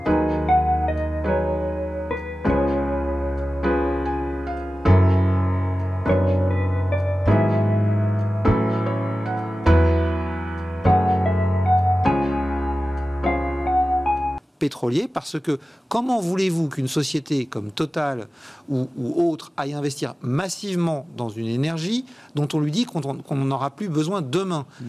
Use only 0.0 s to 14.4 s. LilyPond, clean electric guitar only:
\new Staff \with { instrumentName = "Clean electric guitar" } { \time 6/8 \key cis \phrygian \tempo 4. = 50 r8 fis''8 dis''8 cis''4 b'8 | cis''2~ cis''8 r8 | \key fis \minor r4. cis''8 b'8 d''8 | e''2~ e''8 r8 |
r4. fis''8 e''8 fis''8 | gis''4. eis''8 fis''8 gis''8 | }